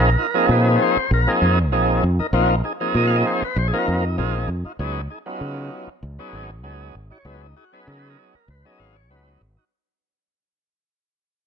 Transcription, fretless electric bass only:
Already playing: A#1
0.49 A#2
0.97 muted fretless electric bass stroke
1.11 A#1
1.42 F2
1.72 A#1
2.03 F2
2.20 muted fretless electric bass stroke
2.33 A#1
2.95 A#2
3.42 muted fretless electric bass stroke
3.56 A#1
3.88 F2
4.18 A#1
4.48 F2
4.65 muted fretless electric bass stroke
4.79 C#2
5.41 C#3
5.87 muted fretless electric bass stroke
6.03 C#2
6.33 G#1
6.64 C#2
6.95 G#1
7.25 C#2
7.88 C#3
8.35 muted fretless electric bass stroke
8.48 C#2
8.80 G#1
9.10 C#2
9.41 G#1

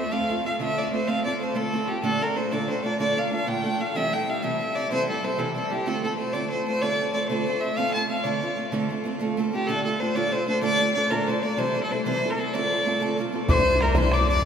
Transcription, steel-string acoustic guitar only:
Already playing: A3 C4
0.00 F4 A4
0.11 D3 A3 C4 F4 A4
0.29 A3 C4 F4 A4
0.43 A3 C4 F4 A4
0.60 D3 A3 C4 F4 A4
0.77 A3 C4 F4 A4
0.92 A3 C4 F4 A4
1.07 D3 A3 C4 F4 A4
1.24 A3 C4 F4 A4
1.40 A3 C4 F4 A4
1.54 D3 A3 C4 F4 A4
1.73 A3 C4 F4 A4
1.87 A3 C4 F4 A4
2.03 A#2 D3 A3 D4 F4 A4
2.20 A3 D4 F4 A4
2.35 A3 D4 F4 A4
2.51 A#2 D3 A3 D4 F4 A4
2.68 A3 D4 F4 A4
2.83 A3 D4 F4 A4
2.99 A#2 D3 A3 D4 F4 A4
3.16 A3 D4 F4 A4
3.30 A3 D4 F4 A4
3.46 A#2 D3 A3 D4 F4 A4
3.63 A3 D4 F4 A4
3.79 A3 D4 F4 A4
3.95 C3 E3 G3 C4 E4 A4
4.12 G3 C4 E4 A4
4.27 G3 C4 E4 A4
4.42 C3 E3 G3 C4 E4 A4
4.59 G3 C4 E4 A4
4.74 G3 C4 E4 A4
4.90 C3 E3 G3 C4 E4 A4
5.07 G3 C4 E4 A4
5.23 G3 C4 E4 A4
5.38 C3 E3 G3 C4 E4 A4
5.55 G3 C4 E4 A4
5.70 G3 C4 E4 A4
5.86 D3 A3 C4 F4 A4
6.03 A3 C4 F4 A4
6.18 A3 C4 F4 A4
6.33 D3 A3 C4 F4 A4
6.50 A3 C4 F4 A4
6.67 A3 C4 F4 A4
6.82 D3 A3 C4 F4 A4
6.98 A3 C4 F4 A4
7.13 A3 C4 F4 A4
7.29 D3 A3 C4 F4 A4
7.46 A3 C4 F4 A4
7.62 A3 C4 F4 A4
7.77 D3 A3 C4 F4 A4
7.94 A3 C4 F4 A4
8.09 A3 C4 F4 A4
8.24 D3 A3 C4 F4 A4
8.41 A3 C4 F4 A4
8.56 A3 C4 F4 A4
8.72 D3 A3 C4 F4 A4
8.89 A3 C4 F4 A4
9.04 A3 C4 F4 A4
9.19 D3 A3 C4 F4 A4
9.37 A3 C4 F4 A4
9.52 A3 C4 F4 A4
9.68 A#2 D3 A3 D4 F4 A4
9.84 A3 D4 F4 A4
10.00 A3 D4 F4 A4
10.15 A#2 D3 A3 D4 F4 A4
10.31 A3 D4 F4 A4
10.46 A3 D4 F4 A4
10.61 A#2 D3 A3 D4 F4 A4
10.79 A3 D4 F4 A4
10.95 A3 D4 F4 A4
11.10 A#2 D3 A3 D4 F4 A4
11.27 A3 D4 F4 A4
11.43 A3 D4 F4 A4
11.57 C3 E3 G3 C4 E4 A4
11.74 G3 C4 E4 A4
11.89 G3 C4 E4 A4
12.05 C3 E3 G3 C4 E4 A4
12.22 G3 C4 E4 A4
12.38 G3 C4 E4 A4
12.53 D3 A3 C4 F4 A4
12.70 A3 C4 F4 A4
12.85 A3 C4 F4 A4
13.00 D3 A3 C4 F4 A4
13.17 A3 C4 F4 A4
13.33 A3 C4 F4 A4
13.48 C3 E3 G3 D4 E4 C5
13.56 G3 D4 E4 C5
13.73 G3 D4 E4 C5
13.80 G3 D4 E4 C5
13.95 C3 E3 G3 D4 E4 C5
14.03 G3 D4 E4 C5
14.19 G3 D4 E4 C5
14.27 G3 D4 E4 C5
14.42 C3

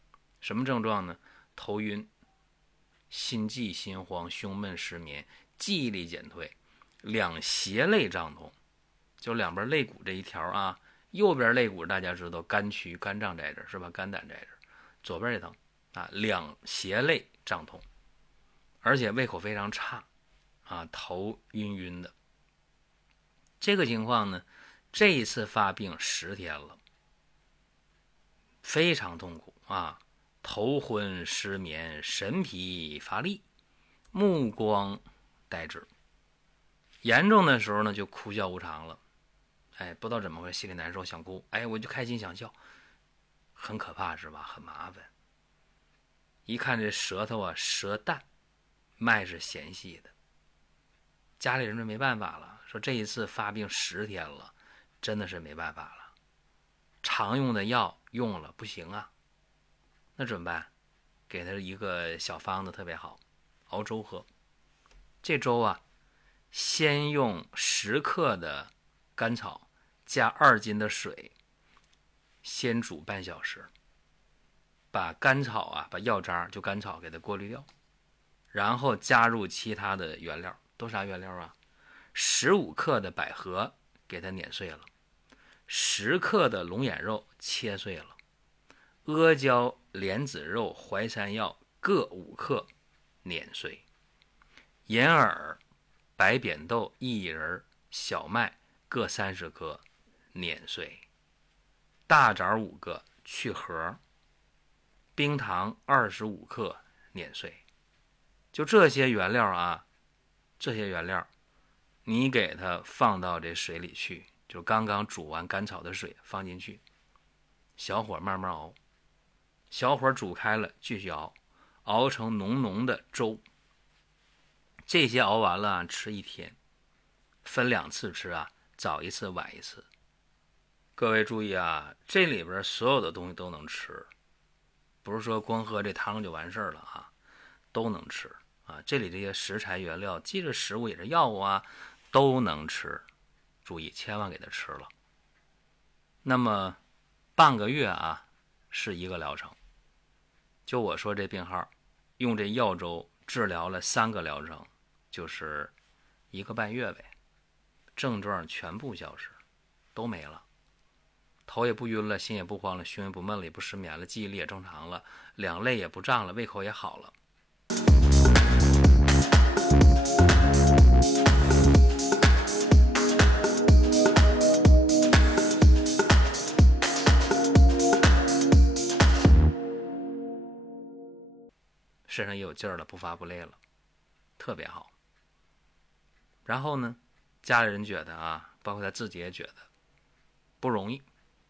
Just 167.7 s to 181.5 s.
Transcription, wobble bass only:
167.88 C#2
168.01 C#2
168.25 B1
168.60 C#2
168.98 C#2
169.70 C#2
169.81 C#2
170.19 F2
170.43 C#2
170.78 B1
171.26 C#2
171.64 C#2
179.25 D#2

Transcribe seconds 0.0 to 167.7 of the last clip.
什么症状呢？头晕、心悸、心慌、胸闷、失眠、记忆力减退、两胁肋胀痛，就两边肋骨这一条啊，右边肋骨大家知道肝区、肝脏在这是吧？肝胆在这，左边也疼啊，两胁肋胀痛。而且胃口非常差，啊，头晕晕的。这个情况呢，这一次发病十天了，非常痛苦啊，头昏失眠，神疲乏力，目光呆滞。严重的时候呢，就哭笑无常了，哎，不知道怎么回事，心里难受，想哭，哎，我就开心想笑，很可怕是吧？很麻烦。一看这舌头啊，舌淡。脉是弦细的，家里人就没办法了，说这一次发病十天了，真的是没办法了。常用的药用了不行啊，那怎么办？给他一个小方子特别好，熬粥喝。这粥啊，先用十克的甘草加二斤的水，先煮半小时，把甘草啊，把药渣就甘草给它过滤掉。然后加入其他的原料，都啥原料啊？十五克的百合给它碾碎了，十克的龙眼肉切碎了，阿胶、莲子肉、淮山药各五克碾碎，银耳、白扁豆、薏仁、小麦各三十克碾碎，大枣五个去核，冰糖二十五克碾碎。就这些原料啊，这些原料，你给它放到这水里去，就刚刚煮完甘草的水放进去，小火慢慢熬，小火煮开了继续熬，熬成浓浓的粥。这些熬完了吃一天，分两次吃啊，早一次晚一次。各位注意啊，这里边所有的东西都能吃，不是说光喝这汤就完事儿了啊。都能吃啊！这里这些食材原料，既是食物也是药物啊，都能吃。注意，千万给它吃了。那么半个月啊，是一个疗程。就我说这病号，用这药粥治疗了三个疗程，就是一个半月呗，症状全部消失，都没了。头也不晕了，心也不慌了，胸也不闷了，也不失眠了，记忆力也正常了，两肋也不胀了，胃口也好了，